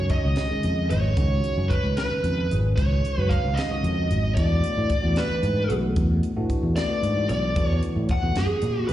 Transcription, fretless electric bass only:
0.25 0.36 C#2 medium
0.51 muted fretless electric bass stroke soft
0.64 0.87 F2 medium
0.91 1.14 G#1 medium
1.17 1.40 C#2 medium
1.58 1.69 F#2 medium
1.84 1.95 C#2 medium
2.11 muted fretless electric bass stroke soft
2.24 2.47 F2 loud
2.51 2.74 G#1 medium
2.78 3.01 C#2 medium
3.18 3.29 F#2 medium
3.45 3.56 C#2 medium
3.71 muted fretless electric bass stroke soft
3.83 4.07 F2 medium
4.10 4.33 G#1 medium
4.37 4.60 E2 medium
4.77 4.89 A2 medium
5.04 5.15 E2 medium
5.30 muted fretless electric bass stroke soft
5.43 5.66 G#2 medium
5.70 5.93 B1 medium
5.97 6.20 E2 loud
6.37 6.48 A2 medium
6.63 6.75 E2 medium
6.90 muted fretless electric bass stroke soft
7.02 7.26 G#2 medium
7.30 7.53 B1 medium
7.57 7.80 E2 medium
7.96 8.08 A2 medium
8.23 8.34 E2 medium
8.35 8.47 F#2 loud
8.49 muted fretless electric bass stroke soft
8.62 8.86 A#2 loud
8.89 8.93 C#2 medium

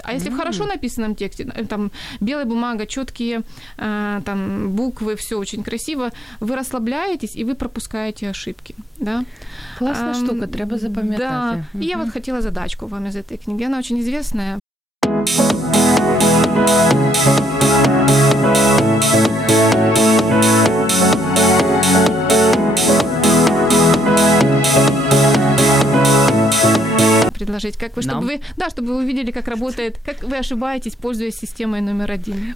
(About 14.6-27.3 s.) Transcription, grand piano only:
15.03 15.16 G#3 medium
15.03 15.16 B3 medium
15.03 15.17 E4 medium
15.03 15.17 G#4 medium
15.38 15.51 G#3 medium
15.38 15.52 B3 medium
15.38 15.52 E4 medium
15.38 15.52 C#5 medium
15.73 15.94 G#3 medium
15.73 15.94 B3 medium
15.73 15.94 E4 medium
15.73 15.94 G#4 medium
15.96 16.10 G#3 medium
15.96 16.10 B3 medium
15.96 16.10 E4 medium
15.96 16.10 F#4 medium
16.20 16.53 G#3 medium
16.20 16.53 B3 medium
16.20 16.53 E4 medium
16.20 16.53 G#4 medium
16.55 16.88 G#3 medium
16.55 16.88 B3 medium
16.55 16.88 E4 medium
16.55 16.88 B4 medium
16.90 17.04 C#3 medium
16.90 17.04 G#3 medium
16.90 17.04 C#4 medium
16.90 17.04 E4 medium
16.90 17.04 G#4 medium
17.25 17.39 C#3 medium
17.25 17.39 G#3 medium
17.25 17.39 C#4 medium
17.25 17.39 E4 medium
17.25 17.39 C#5 medium
17.60 17.81 C#3 medium
17.60 17.82 G#3 medium
17.60 17.82 C#4 medium
17.60 17.82 E4 medium
17.60 17.82 G#4 medium
17.84 17.97 C#3 medium
17.84 17.98 G#3 medium
17.84 17.98 C#4 medium
17.84 17.98 E4 medium
17.84 17.98 F#4 medium
18.07 18.40 C#3 medium
18.07 18.40 G#3 medium
18.07 18.40 C#4 medium
18.07 18.40 E4 medium
18.07 18.41 G#4 medium
18.42 18.75 C#3 medium
18.42 18.75 G#3 medium
18.42 18.75 C#4 medium
18.42 18.76 E4 medium
18.42 18.76 B4 medium
18.78 18.91 A2 medium
18.78 18.91 A3 medium
18.78 18.91 C#4 medium
18.78 18.92 E4 medium
18.78 18.92 A4 medium
19.13 19.26 A2 medium
19.13 19.26 A3 medium
19.13 19.27 C#4 medium
19.13 19.27 E4 medium
19.13 19.27 C#5 medium
19.48 19.69 A2 medium
19.48 19.69 A3 medium
19.48 19.69 C#4 medium
19.48 19.69 E4 medium
19.48 19.69 A4 medium
19.71 19.85 A2 medium
19.71 19.85 A3 medium
19.71 19.85 C#4 medium
19.71 19.85 E4 medium
19.71 19.85 F#4 medium
19.95 20.27 A2 medium
19.95 20.28 A3 medium
19.95 20.28 C#4 medium
19.95 20.28 E4 medium
19.95 20.28 A4 medium
20.30 20.63 A2 medium
20.30 20.63 A3 medium
20.30 20.63 C#4 medium
20.30 20.63 E4 medium
20.30 20.63 B4 medium
20.65 20.79 A3 medium
20.65 20.79 C#4 medium
20.65 20.79 F#4 medium
20.65 20.79 A4 medium
21.00 21.14 A3 medium
21.00 21.14 C#4 medium
21.00 21.14 F#4 medium
21.00 21.14 C#5 medium
21.35 21.56 A3 medium
21.35 21.57 C#4 medium
21.35 21.57 F#4 medium
21.35 21.57 A4 medium
21.59 21.72 A3 medium
21.59 21.73 C#4 medium
21.59 21.73 F#4 medium
21.59 21.73 G#4 medium
21.94 22.08 A3 medium
21.94 22.08 C#4 medium
21.94 22.08 F#4 medium
21.94 22.08 A4 medium
22.29 22.50 A3 medium
22.29 22.50 C#4 medium
22.29 22.51 F#4 medium
22.29 22.51 A4 medium
22.53 22.66 G#3 medium
22.53 22.66 B3 medium
22.53 22.67 E4 medium
22.53 22.67 G#4 medium
22.88 23.01 G#3 medium
22.88 23.01 B3 medium
22.88 23.02 E4 medium
22.88 23.02 C#5 medium
23.23 23.44 G#3 medium
23.23 23.44 B3 medium
23.23 23.44 E4 medium
23.23 23.44 G#4 medium
23.46 23.60 G#3 medium
23.46 23.60 B3 medium
23.46 23.60 E4 medium
23.46 23.60 F#4 medium
23.70 24.02 G#3 medium
23.70 24.03 B3 medium
23.70 24.03 E4 medium
23.70 24.03 G#4 medium
24.05 24.38 G#3 medium
24.05 24.38 B3 medium
24.05 24.38 E4 medium
24.05 24.38 B4 medium
24.40 24.54 C#3 medium
24.40 24.54 G#3 medium
24.40 24.54 C#4 medium
24.40 24.54 E4 medium
24.40 24.54 G#4 medium
24.75 24.89 C#3 medium
24.75 24.89 G#3 medium
24.75 24.89 C#4 medium
24.75 24.89 E4 medium
24.75 24.89 C#5 medium
25.10 25.31 C#3 medium
25.10 25.32 G#3 medium
25.10 25.32 C#4 medium
25.10 25.32 E4 medium
25.10 25.32 G#4 medium
25.34 25.47 C#3 medium
25.34 25.48 G#3 medium
25.34 25.48 C#4 medium
25.34 25.48 E4 medium
25.34 25.48 F#4 medium
25.57 25.90 C#3 medium
25.57 25.90 G#3 medium
25.57 25.90 C#4 medium
25.57 25.90 E4 medium
25.57 25.91 G#4 medium
25.92 26.25 C#3 medium
25.92 26.25 G#3 medium
25.92 26.25 C#4 medium
25.92 26.26 E4 medium
25.92 26.26 B4 medium
26.28 26.41 A2 medium
26.28 26.41 A3 medium
26.28 26.41 C#4 medium
26.28 26.42 E4 medium
26.28 26.42 A4 medium
26.63 26.76 A2 medium
26.63 26.76 A3 medium
26.63 26.77 C#4 medium
26.63 26.77 E4 medium
26.63 26.77 C#5 medium
26.98 27.19 A2 medium
26.98 27.19 A3 medium
26.98 27.19 C#4 medium
26.98 27.19 E4 medium
26.98 27.19 A4 medium
27.21 27.29 A2 medium
27.21 27.29 A3 medium
27.21 27.29 C#4 medium
27.21 27.29 E4 medium
27.21 27.29 F#4 medium

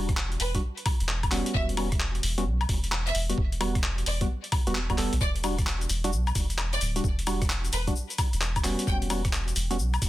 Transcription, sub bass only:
0.00 0.37 E1 loud
0.40 0.59 E1 loud
1.00 1.28 E1 medium
1.32 1.42 E1 medium
1.54 2.20 E1 loud
2.23 2.48 E1 loud
2.46 2.65 B1 loud
2.69 3.11 E1 medium
3.15 3.33 E1 loud
3.38 4.03 E1 loud
4.06 4.25 E1 loud
4.67 4.89 E1 medium
4.90 4.96 E1 medium
4.98 5.09 E1 loud
5.13 5.19 B1 loud
5.21 5.86 E1 loud
5.89 6.14 E1 medium
6.12 6.31 B1 loud
6.35 6.78 E1 medium
6.81 7.00 D1 loud
7.04 7.69 E1 loud
7.73 7.91 E1 medium
8.33 8.61 E1 medium
8.64 8.75 E1 loud
8.87 9.53 E1 loud
9.56 9.80 E1 medium
9.79 9.98 B1 loud
10.02 10.08 E1 medium

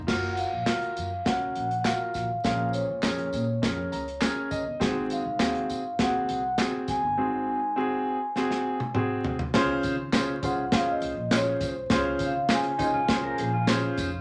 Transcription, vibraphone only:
0.33 0.39 F#5 medium
0.38 1.29 F5 medium
1.25 1.74 F#5 loud
1.80 1.86 F#5 medium
1.85 2.40 F5 loud
2.44 2.68 F5 loud
2.69 2.75 C5 medium
2.73 3.01 C#5 medium
5.12 6.03 F5 medium
6.01 6.55 F#5 loud
6.89 8.92 G#5 loud
10.45 10.72 F#5 medium
10.75 10.88 F5 medium
10.91 11.35 D#5 medium
11.35 11.64 C#5 medium
11.64 11.93 C5 medium
11.95 12.23 C#5 loud
12.25 12.53 F5 medium
12.54 13.67 G#5 loud

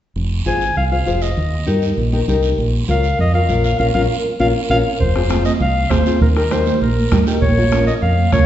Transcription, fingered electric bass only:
0.16 0.40 F1 medium
0.46 0.70 G#1 medium
0.77 1.01 C2 medium
1.07 1.31 F1 medium
1.37 1.61 D#2 medium
1.68 1.92 G2 medium
1.98 2.22 A#1 medium
2.28 2.52 C2 medium
2.58 2.82 A#1 medium
2.88 3.13 C#2 medium
3.19 3.43 F2 loud
3.49 3.73 A#1 medium
3.79 3.91 A#1 medium
3.94 4.06 A#1 medium
4.40 4.51 A#1 medium
4.70 4.81 A#1 medium
5.00 5.49 F1 loud
5.60 5.85 C2 loud
5.91 6.03 G#1 medium
6.21 6.70 D#2 loud
6.82 7.06 A#1 medium
7.12 7.24 G2 medium
7.42 7.90 A#1 loud
8.02 8.27 F2 medium
8.33 8.45 C#2 medium

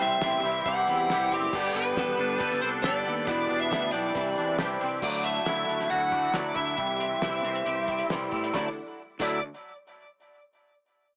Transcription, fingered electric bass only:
0.02 0.20 C2 medium
0.21 0.40 A1 medium
0.43 0.62 C2 medium
0.66 0.85 C2 loud
0.87 1.06 E2 medium
1.09 1.28 C2 loud
1.31 1.50 F#1 loud
1.53 1.72 G1 loud
1.74 1.93 G1 medium
1.97 2.16 E1 medium
2.18 2.37 G1 medium
2.40 2.59 G1 loud
2.63 2.82 C2 medium
2.86 3.04 G1 medium
3.08 3.29 D#2 loud
3.28 3.47 E1 medium
3.51 3.69 E1 medium
3.72 3.90 D2 medium
3.94 4.13 B1 medium
4.15 4.34 C2 loud
4.39 4.57 E2 medium
4.61 4.79 C2 medium
4.82 5.00 C2 medium
5.03 5.38 D2 medium
5.47 5.65 D2 medium
5.69 5.87 D2 medium
5.91 6.26 D2 medium
6.36 6.53 D2 medium
6.56 6.74 D2 medium
6.79 7.14 C2 medium
7.23 7.40 C2 medium
7.44 7.62 C2 medium
7.66 8.02 C2 medium
8.10 8.28 C2 medium
8.33 8.50 A2 medium
8.54 8.66 D2 medium
9.20 9.40 D2 loud

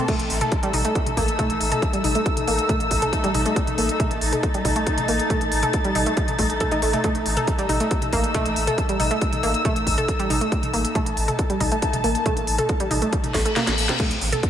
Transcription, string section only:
0.00 14.00 A3 medium
0.00 14.00 A4 medium
0.00 0.31 E5 medium
0.00 0.70 A5 medium
0.18 14.00 D#4 medium
0.68 4.18 E6 medium
4.16 7.66 A6 medium
7.63 11.13 E6 medium
11.11 14.02 A5 medium

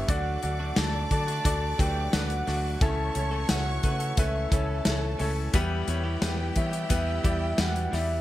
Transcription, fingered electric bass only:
0.09 0.36 D2 loud
0.44 0.71 D2 medium
0.77 1.05 D2 loud
1.11 1.39 D3 medium
1.45 1.73 D2 loud
1.79 2.07 D2 medium
2.13 2.41 D2 loud
2.48 2.75 D2 medium
2.81 3.09 C#2 loud
3.16 3.43 C#2 medium
3.50 3.77 C#2 loud
3.84 4.11 C#3 loud
4.18 4.45 C#2 loud
4.52 4.79 C#2 loud
4.86 5.14 C#2 loud
5.20 5.48 C#2 loud
5.54 5.82 E2 loud
5.88 6.16 E2 loud
6.22 6.50 E2 loud
6.56 6.84 E3 medium
6.90 7.18 E2 loud
7.25 7.52 E2 loud
7.58 7.86 E2 loud
7.93 8.20 E2 medium

